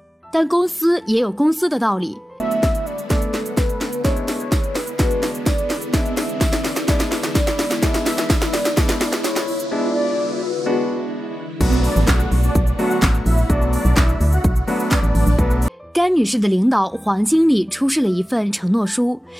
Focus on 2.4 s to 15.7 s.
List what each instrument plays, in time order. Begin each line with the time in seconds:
Already playing: string machine D3 F#3 A3 B3 F#4, grand piano A3 B3 D4 F#4, riser
2.40 soft synth lead E5
2.51 closed hi-hat, shaker
2.63 kick, snare, closed hi-hat, shaker
2.75 closed hi-hat, shaker
2.86 soft synth lead D5, shaker
2.98 closed hi-hat, shaker
3.10 grand piano A3 B3 D4 A4, soft synth lead D5, kick, snare, closed hi-hat, shaker
3.22 closed hi-hat, shaker
3.34 snare, shaker
3.46 closed hi-hat, shaker
3.57 soft synth lead B4, kick, snare, closed hi-hat, shaker
3.69 closed hi-hat, shaker
3.81 snare, shaker
3.93 closed hi-hat, shaker
4.04 string machine E3 G#3 E4, grand piano G#3 B3 D4 E4, soft synth lead C#5, kick, snare, closed hi-hat, shaker
4.17 closed hi-hat, shaker
4.28 soft synth lead C#5, snare, open hi-hat, shaker
4.40 closed hi-hat, shaker
4.52 kick, snare, closed hi-hat, tambourine, shaker
4.64 closed hi-hat, shaker
4.75 soft synth lead B4, snare, open hi-hat, shaker
4.87 closed hi-hat, shaker
4.99 grand piano G#3 B3 D4 F#4, soft synth lead B4, kick, snare, closed hi-hat, shaker
5.11 closed hi-hat, shaker
5.23 snare, open hi-hat, shaker
5.35 closed hi-hat, shaker
5.46 soft synth lead D5, kick, snare, closed hi-hat, tambourine, shaker
5.58 closed hi-hat, shaker
5.70 snare, open hi-hat, shaker
5.82 closed hi-hat, shaker
5.93 grand piano G#3 B3 D4 E4, soft synth lead E5, kick, snare, closed hi-hat, shaker
6.06 closed hi-hat, shaker
6.17 soft synth lead E5, snare, open hi-hat, shaker
6.29 closed hi-hat, shaker
6.41 kick, snare, closed hi-hat, tambourine, shaker
6.53 snare, closed hi-hat, shaker
6.64 soft synth lead D5, snare, open hi-hat, shaker
6.76 snare, closed hi-hat, shaker
6.88 grand piano G#3 B3 D4 E4, soft synth lead D5, kick, snare, closed hi-hat, shaker
7.00 snare, closed hi-hat, shaker
7.12 snare, open hi-hat, shaker
7.23 snare, closed hi-hat, shaker
7.35 soft synth lead D5, kick, snare, closed hi-hat, tambourine, shaker
7.47 snare, closed hi-hat, shaker
7.59 snare, open hi-hat, shaker
7.71 snare, closed hi-hat, shaker
7.82 grand piano G#3 B3 D4 E4, soft synth lead E5, kick, snare, closed hi-hat, shaker
7.94 snare, closed hi-hat, shaker
8.06 soft synth lead E5, snare, open hi-hat, shaker
8.18 snare, closed hi-hat, shaker
8.30 kick, snare, closed hi-hat, tambourine, shaker
8.42 snare, closed hi-hat, shaker
8.53 soft synth lead D5, snare, open hi-hat, shaker
8.65 snare, closed hi-hat, shaker
8.77 grand piano G#3 B3 D4 E4, soft synth lead D5, kick, snare, closed hi-hat, shaker
8.89 snare, closed hi-hat, shaker
9.01 snare, open hi-hat, shaker
9.13 snare, closed hi-hat, shaker
9.24 soft synth lead C#5, snare, closed hi-hat, tambourine, shaker
9.36 snare, closed hi-hat, shaker
9.48 open hi-hat, shaker
9.60 closed hi-hat, shaker
9.71 grand piano G#3 B3 D4 E4, soft synth lead D5
9.95 soft synth lead D5
10.42 soft synth lead B4
10.66 grand piano G#3 B3 D4 F#4, soft synth lead B4
11.60 fm bass B1, string machine D3 F#3 A3 B3 F#4, grand piano F#3 A3 B3 D4 F#4, supersaw synth B3 B4, kick, closed hi-hat, crash, downlifter, shaker
11.73 shaker
11.84 supersaw synth D4 D5, open hi-hat, shaker
11.96 fm bass A1, shaker
12.07 fm bass B1, supersaw synth F#4 F#5, kick, snare, clap, closed hi-hat, tambourine, shaker
12.20 shaker
12.32 fm bass B1, open hi-hat, shaker
12.43 supersaw synth D4 D5, shaker
12.55 fm bass B1, kick, closed hi-hat, shaker
12.67 shaker
12.79 grand piano F#3 A3 B3 D4 F#4, supersaw synth F#4 F#5, open hi-hat, shaker
12.91 shaker
13.02 fm bass A1, kick, snare, clap, closed hi-hat, tambourine, shaker
13.14 shaker
13.26 fm bass A#1, supersaw synth E4 E5, open hi-hat, shaker
13.38 shaker
13.49 fm bass B1, grand piano F#3 A3 B3 D4 F#4, supersaw synth D4 D5, kick, closed hi-hat, shaker
13.62 shaker
13.73 supersaw synth D4 D5, open hi-hat, shaker
13.85 fm bass B1, shaker
13.96 fm bass B1, supersaw synth E4 E5, kick, snare, clap, closed hi-hat, tambourine, shaker
14.09 shaker
14.21 fm bass D2, open hi-hat, shaker
14.32 supersaw synth F#4 F#5, shaker
14.44 fm bass B1, kick, closed hi-hat, shaker
14.56 shaker
14.67 grand piano F#3 A3 B3 D4 F#4, supersaw synth B3 B4, open hi-hat, shaker
14.80 shaker
14.91 supersaw synth D4 D5, kick, snare, clap, closed hi-hat, tambourine, shaker
15.03 fm bass A1, shaker
15.15 fm bass A1, supersaw synth D4 D5, open hi-hat, shaker
15.27 fm bass A#1, shaker
15.38 fm bass B1, grand piano F#3 A3 B3 D4 A4, supersaw synth B3 B4, string machine E4, kick, closed hi-hat, shaker
15.51 shaker
15.62 supersaw synth D4 D5, open hi-hat, shaker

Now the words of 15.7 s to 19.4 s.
甘女士的领导黄经理出示了一份承诺书，